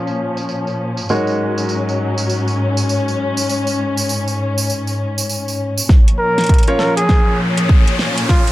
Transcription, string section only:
0.00 1.05 A#2 medium
0.00 1.05 F3 medium
0.00 1.05 C#4 medium
1.09 5.85 G#2 medium
1.09 3.47 F#3 medium
1.09 5.85 C#4 medium
5.89 8.52 A#2 medium
5.89 8.52 F3 medium
5.89 8.52 C#4 medium

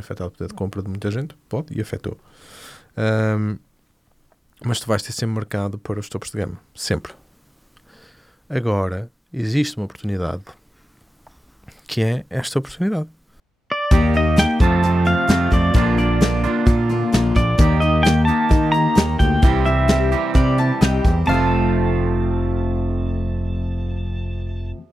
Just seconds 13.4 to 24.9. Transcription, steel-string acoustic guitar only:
13.91 14.14 D#3 medium
13.91 14.15 A#3 medium
13.91 14.14 D#4 medium
13.91 14.12 G4 medium
14.14 14.36 A#3 soft
14.14 14.37 D#4 soft
14.14 14.37 G4 soft
14.36 14.60 D#3 medium
14.36 14.60 A#3 medium
14.36 14.60 D#4 medium
14.36 14.59 G4 medium
14.59 14.81 F3 soft
14.59 14.82 A3 soft
14.59 14.83 C4 soft
14.59 14.83 F4 soft
14.83 15.06 F3 medium
14.83 15.06 A3 medium
14.83 15.05 C4 medium
14.83 15.04 F4 medium
15.05 15.28 F3 soft
15.05 15.28 A3 soft
15.05 15.28 C4 soft
15.05 15.29 F4 medium
15.28 15.51 F2 medium
15.28 15.52 C3 medium
15.28 15.52 F3 medium
15.28 15.52 A3 medium
15.28 15.51 C4 medium
15.28 15.49 F4 medium
15.51 15.73 F3 soft
15.51 15.74 A3 soft
15.51 15.74 C4 soft
15.51 15.74 F4 medium
15.74 15.97 A#2 medium
15.74 15.97 F3 medium
15.74 15.98 A#3 medium
15.74 15.98 D4 medium
15.74 15.96 F4 medium
15.97 16.20 A#3 soft
15.97 16.21 D4 soft
15.97 16.21 F4 soft
16.21 16.44 A#2 medium
16.21 16.44 F3 medium
16.21 16.44 A#3 medium
16.21 16.44 D4 medium
16.21 16.42 F4 medium
16.44 16.66 A#3 soft
16.44 16.67 D4 soft
16.44 16.67 F4 medium
16.66 16.89 F3 medium
16.66 16.90 A#3 medium
16.66 16.90 D4 medium
16.66 16.88 F4 medium
16.89 17.12 A#3 medium
16.89 17.13 D4 medium
16.89 17.13 F4 medium
17.12 17.36 A#2 medium
17.12 17.36 F3 medium
17.12 17.36 A#3 medium
17.12 17.35 D4 medium
17.12 17.34 F4 loud
17.35 17.57 A#3 soft
17.35 17.59 D4 soft
17.35 17.58 F4 medium
17.58 17.81 D#3 medium
17.58 17.82 A#3 medium
17.58 17.81 D#4 medium
17.58 17.80 G4 medium
17.81 18.04 A#3 soft
17.81 18.05 D#4 soft
17.81 18.04 G4 soft
18.04 18.28 D#3 medium
18.04 18.28 A#3 medium
18.04 18.27 D#4 medium
18.04 18.26 G4 medium
18.27 18.49 A#3 soft
18.27 18.50 D#4 soft
18.27 18.51 G4 medium
18.49 18.73 D#3 medium
18.49 18.74 A#3 medium
18.49 18.73 D#4 medium
18.49 18.71 G4 medium
18.73 18.95 A#3 soft
18.73 18.95 D#4 soft
18.73 18.96 G4 soft
18.95 19.19 D#3 medium
18.95 19.20 A#3 medium
18.95 19.20 D#4 medium
18.95 19.18 G4 medium
19.19 19.42 A#3 soft
19.19 19.43 D#4 soft
19.19 19.43 G4 medium
19.42 19.66 C3 medium
19.42 19.66 G3 medium
19.42 19.66 C4 medium
19.42 19.65 E4 medium
19.42 19.64 G4 medium
19.65 19.89 C4 soft
19.65 19.89 E4 soft
19.65 19.89 G4 medium
19.89 20.12 C3 medium
19.89 20.12 G3 medium
19.89 20.13 C4 medium
19.89 20.12 E4 medium
19.89 20.10 G4 medium
20.11 20.33 C4 soft
20.11 20.35 E4 medium
20.11 20.35 G4 soft
20.34 20.58 G3 medium
20.34 20.58 C4 medium
20.34 20.58 E4 medium
20.34 20.57 G4 medium
20.58 20.81 C4 soft
20.58 20.81 E4 medium
20.58 20.81 G4 medium
20.81 21.04 C3 medium
20.81 21.05 G3 medium
20.81 21.05 C4 medium
20.81 21.05 E4 medium
20.81 21.04 G4 medium
21.05 21.29 C4 soft
21.05 21.29 E4 soft
21.05 21.28 G4 medium
21.26 24.76 F2 medium
21.26 24.77 C3 medium
21.26 24.79 F3 medium
21.31 24.81 A3 medium
21.31 24.83 C4 medium
21.31 24.84 A4 medium

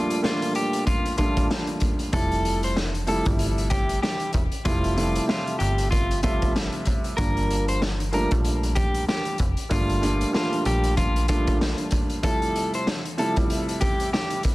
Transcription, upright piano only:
0.00 0.21 A#2 medium
0.00 0.21 F3 medium
0.00 0.21 G3 medium
0.00 0.22 A3 medium
0.00 0.22 D4 loud
0.22 1.11 A#2 loud
0.22 1.12 F3 medium
0.22 1.12 G3 medium
0.22 1.12 A3 medium
0.22 1.12 D4 loud
1.18 2.06 A#2 medium
1.18 2.06 F3 medium
1.18 2.07 G3 medium
1.18 2.07 A3 medium
1.18 2.07 D4 loud
2.12 2.87 C3 medium
2.12 2.87 F3 medium
2.12 2.87 G3 medium
2.12 2.87 A3 medium
2.12 2.87 E4 loud
3.07 4.39 C3 medium
3.07 4.39 F3 medium
3.07 4.39 G3 medium
3.07 4.39 A3 medium
3.07 4.39 E4 loud
4.65 4.94 C3 loud
4.65 4.95 F3 medium
4.65 4.95 G3 medium
4.65 4.95 A3 medium
4.65 4.95 E4 loud
4.96 5.26 C3 medium
4.96 5.26 F3 medium
4.96 5.26 G3 medium
4.96 5.27 A3 medium
4.96 5.27 E4 medium
5.27 6.16 C3 medium
5.27 6.17 F3 medium
5.27 6.17 G3 medium
5.27 6.17 A3 medium
5.27 6.17 E5 medium
6.23 7.12 C3 loud
6.23 7.12 F3 medium
6.23 7.12 G3 medium
6.23 7.12 A3 medium
6.23 7.12 E5 loud
7.18 7.92 A#2 medium
7.18 7.92 F3 medium
7.18 7.92 G3 medium
7.18 7.93 A#3 medium
7.18 7.93 D4 loud
8.12 9.44 A#2 medium
8.12 9.44 F3 loud
8.12 9.44 G3 medium
8.12 9.44 A3 medium
8.12 9.45 D4 medium
9.69 9.99 A#2 medium
9.69 10.00 F3 medium
9.69 10.00 G3 medium
9.69 10.00 A3 medium
9.69 10.00 D4 loud
10.02 10.31 A#2 medium
10.02 10.32 F3 medium
10.02 10.32 G3 medium
10.02 10.32 A3 medium
10.02 10.32 D4 loud
10.33 11.22 A#2 loud
10.33 11.22 F3 medium
10.33 11.22 G3 medium
10.33 11.22 A3 medium
10.33 11.23 D4 loud
11.28 12.17 A#2 medium
11.28 12.17 F3 medium
11.28 12.17 G3 medium
11.28 12.17 A3 medium
11.28 12.18 D4 loud
12.23 12.97 C3 medium
12.23 12.97 F3 medium
12.23 12.98 G3 medium
12.23 12.98 A3 medium
12.23 12.98 E4 loud
13.17 14.49 C3 medium
13.17 14.50 F3 medium
13.17 14.50 G3 medium
13.17 14.50 A3 medium
13.17 14.50 E4 loud

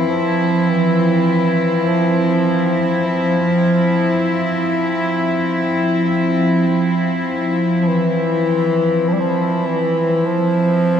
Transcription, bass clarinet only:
0.00 0.11 E3 medium
0.10 0.71 F3 medium
0.70 1.90 E3 medium
1.89 3.06 F3 medium
3.07 4.84 F3 medium
7.82 7.89 F3 medium
7.87 9.10 E3 loud
9.08 9.15 F3 medium
9.14 9.22 G3 medium
9.21 9.68 F3 medium
9.67 10.27 E3 medium
10.26 10.99 F3 loud

